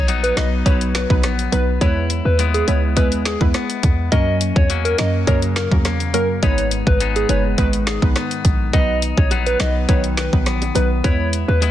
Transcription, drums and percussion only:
0.08 closed hi-hat
0.24 closed hi-hat
0.37 finger snap, snare, closed hi-hat
0.66 kick, closed hi-hat
0.81 closed hi-hat
0.95 finger snap, snare, closed hi-hat
1.10 kick
1.23 cross-stick, snare, closed hi-hat
1.39 closed hi-hat
1.52 closed hi-hat
1.81 kick, closed hi-hat
2.10 closed hi-hat
2.39 closed hi-hat
2.54 closed hi-hat
2.68 closed hi-hat
2.97 kick, closed hi-hat
3.12 closed hi-hat
3.25 finger snap, snare, closed hi-hat
3.41 kick
3.54 cross-stick, snare, closed hi-hat
3.70 closed hi-hat
3.83 kick, closed hi-hat
4.12 kick, closed hi-hat
4.41 closed hi-hat
4.56 kick
4.70 closed hi-hat
4.85 closed hi-hat
4.98 finger snap, snare, closed hi-hat
5.27 kick, closed hi-hat
5.42 closed hi-hat
5.56 finger snap, snare, closed hi-hat
5.71 kick
5.85 cross-stick, snare, closed hi-hat
6.00 closed hi-hat
6.14 closed hi-hat
6.43 kick, closed hi-hat
6.58 closed hi-hat
6.71 closed hi-hat
6.87 kick
7.00 closed hi-hat
7.16 closed hi-hat
7.29 closed hi-hat
7.58 kick, closed hi-hat
7.73 closed hi-hat
7.87 finger snap, snare, closed hi-hat
8.02 kick
8.16 cross-stick, snare, closed hi-hat
8.31 closed hi-hat
8.45 kick, closed hi-hat
8.73 kick, closed hi-hat
9.02 closed hi-hat
9.18 kick, high bongo
9.31 closed hi-hat, high bongo
9.46 closed hi-hat
9.60 finger snap, snare, closed hi-hat, high bongo, low bongo
9.89 kick, closed hi-hat
10.04 closed hi-hat
10.17 finger snap, snare, closed hi-hat
10.33 kick
10.46 cross-stick, snare, closed hi-hat
10.62 closed hi-hat, high bongo
10.75 closed hi-hat, high bongo, low bongo
11.04 kick, closed hi-hat
11.33 closed hi-hat
11.49 high bongo
11.62 closed hi-hat, high bongo

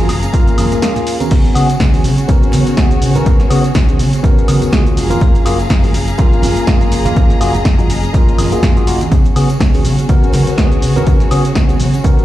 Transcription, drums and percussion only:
0.09 open hi-hat, high woodblock, shaker
0.23 closed hi-hat, tambourine, shaker
0.34 kick, closed hi-hat, tambourine, shaker
0.47 closed hi-hat, tambourine, shaker
0.58 open hi-hat, high conga, high woodblock, shaker
0.71 closed hi-hat, tambourine, low conga, shaker
0.82 snare, closed hi-hat, tambourine, shaker
0.95 closed hi-hat, tambourine, low conga, shaker
1.07 open hi-hat, shaker
1.20 closed hi-hat, tambourine, high conga, shaker
1.31 kick, closed hi-hat, crash, shaker
1.45 closed hi-hat, tambourine, shaker
1.55 open hi-hat, high woodblock, shaker
1.70 closed hi-hat, tambourine, shaker
1.80 kick, snare, closed hi-hat, tambourine, shaker
1.94 open hi-hat, tambourine, high conga, shaker
2.04 open hi-hat, shaker
2.18 closed hi-hat, tambourine, shaker
2.28 kick, closed hi-hat, tambourine, shaker
2.42 tambourine, shaker
2.52 open hi-hat, high conga, low conga, shaker
2.67 closed hi-hat, tambourine, shaker
2.77 kick, snare, closed hi-hat, shaker
2.91 closed hi-hat, tambourine, shaker
3.02 open hi-hat, shaker
3.15 closed hi-hat, tambourine, high conga, low conga, shaker
3.26 kick, closed hi-hat, tambourine, shaker
3.40 snare, closed hi-hat, tambourine, shaker
3.51 open hi-hat, high woodblock, shaker
3.64 closed hi-hat, tambourine, shaker
3.74 kick, snare, closed hi-hat, tambourine, shaker
3.88 closed hi-hat, tambourine, high conga, shaker
3.99 open hi-hat, shaker
4.13 closed hi-hat, tambourine, shaker
4.24 kick, closed hi-hat, shaker
4.37 tambourine, shaker
4.48 open hi-hat, high conga, high woodblock, shaker
4.62 closed hi-hat, tambourine, low conga, shaker
4.72 kick, snare, closed hi-hat, tambourine, shaker
4.86 closed hi-hat, tambourine, shaker
4.97 open hi-hat, shaker
5.10 closed hi-hat, tambourine, high conga, shaker
5.20 kick, closed hi-hat, tambourine, shaker
5.35 closed hi-hat, tambourine, shaker
5.46 open hi-hat, high woodblock, shaker
5.59 closed hi-hat, tambourine, shaker
5.69 kick, snare, closed hi-hat, tambourine, shaker
5.83 open hi-hat, tambourine, high conga, shaker
5.94 open hi-hat, shaker
6.07 closed hi-hat, tambourine, shaker
6.17 kick, closed hi-hat, tambourine, shaker
6.31 tambourine, shaker
6.42 open hi-hat, high conga, low conga, shaker
6.56 closed hi-hat, tambourine, shaker
6.67 kick, snare, closed hi-hat, tambourine, shaker
6.81 closed hi-hat, tambourine, shaker
6.92 open hi-hat, shaker
7.05 closed hi-hat, tambourine, high conga, low conga, shaker
7.16 kick, closed hi-hat, tambourine, shaker
7.30 snare, closed hi-hat, tambourine, shaker
7.41 open hi-hat, high woodblock, shaker
7.54 closed hi-hat, tambourine, low conga, shaker
7.65 kick, snare, closed hi-hat, shaker
7.78 closed hi-hat, tambourine, high conga, shaker
7.90 open hi-hat, shaker
8.03 closed hi-hat, tambourine, shaker
8.14 kick, closed hi-hat, tambourine, shaker
8.28 tambourine, shaker
8.38 open hi-hat, high conga, high woodblock, shaker
8.52 closed hi-hat, tambourine, low conga, shaker
8.63 kick, snare, closed hi-hat, shaker
8.77 closed hi-hat, tambourine, shaker
8.87 open hi-hat, shaker
9.01 closed hi-hat, tambourine, high conga, shaker
9.12 kick, closed hi-hat, tambourine, shaker
9.24 closed hi-hat, tambourine, shaker
9.36 open hi-hat, high woodblock, shaker
9.49 closed hi-hat, tambourine, shaker
9.60 kick, snare, closed hi-hat, shaker
9.74 open hi-hat, tambourine, high conga, shaker
9.85 open hi-hat, shaker
9.99 closed hi-hat, tambourine, shaker
10.09 kick, closed hi-hat, tambourine, shaker
10.23 tambourine, shaker
10.33 open hi-hat, high conga, low conga, shaker
10.47 closed hi-hat, tambourine, shaker
10.58 kick, snare, closed hi-hat, tambourine, shaker
10.72 closed hi-hat, tambourine, shaker
10.82 open hi-hat, shaker
10.96 closed hi-hat, tambourine, high conga, low conga, shaker
11.07 kick, closed hi-hat, tambourine, shaker
11.20 snare, closed hi-hat, tambourine, shaker
11.31 open hi-hat, high woodblock, shaker
11.45 closed hi-hat, tambourine, shaker
11.55 kick, snare, closed hi-hat, tambourine, shaker
11.69 closed hi-hat, tambourine, high conga, shaker
11.80 open hi-hat, shaker
11.94 closed hi-hat, tambourine, shaker
12.04 kick, closed hi-hat, shaker
12.18 tambourine, shaker

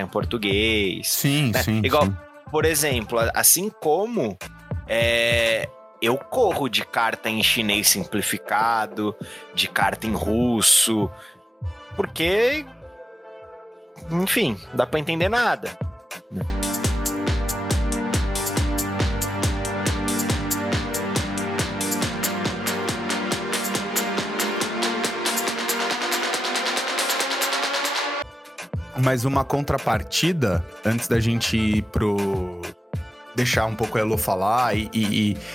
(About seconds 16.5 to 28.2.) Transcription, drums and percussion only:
16.63 open hi-hat
16.74 shaker
16.84 kick, snare, closed hi-hat
17.06 closed hi-hat, shaker
17.27 kick, snare
17.49 closed hi-hat, shaker
17.71 kick, snare, closed hi-hat
17.92 closed hi-hat
18.14 kick, snare, closed hi-hat
18.35 open hi-hat
18.46 shaker
18.57 kick, snare, closed hi-hat
18.79 closed hi-hat, shaker
19.00 kick, snare
19.22 closed hi-hat, shaker
19.43 kick, snare, closed hi-hat
19.65 closed hi-hat
19.86 kick, snare, closed hi-hat
20.08 open hi-hat
20.19 shaker
20.30 kick, snare, closed hi-hat
20.51 closed hi-hat, shaker
20.73 kick, snare
20.94 closed hi-hat, shaker
21.16 kick, snare, closed hi-hat
21.38 closed hi-hat
21.59 kick, snare, closed hi-hat
21.81 open hi-hat
21.92 shaker
22.02 kick, snare, closed hi-hat
22.24 snare, closed hi-hat, shaker
22.45 kick, snare
22.67 snare, closed hi-hat, shaker
22.89 kick, snare, closed hi-hat
23.10 snare, closed hi-hat
23.32 kick, snare, closed hi-hat
23.53 snare, open hi-hat
23.64 shaker
23.75 kick, snare, closed hi-hat
23.97 snare, closed hi-hat, shaker
24.18 kick, snare
24.40 snare, closed hi-hat, shaker
24.61 kick, snare, closed hi-hat
24.83 snare, closed hi-hat
25.04 kick, snare, closed hi-hat
25.26 snare, open hi-hat
25.37 shaker
25.48 kick, snare, closed hi-hat
25.59 snare
25.69 snare, closed hi-hat, shaker
25.80 snare
25.91 kick, snare
26.02 snare
26.12 snare, closed hi-hat, shaker
26.23 snare
26.34 kick, snare, closed hi-hat
26.45 snare
26.56 snare, closed hi-hat
26.66 snare
26.77 kick, snare, closed hi-hat
26.88 snare
26.99 snare, open hi-hat
27.10 snare, shaker
27.20 kick, snare, closed hi-hat
27.31 snare
27.42 snare, closed hi-hat, shaker
27.53 snare, closed hi-hat
27.63 kick, snare
27.74 snare
27.85 snare, closed hi-hat, shaker
27.96 snare

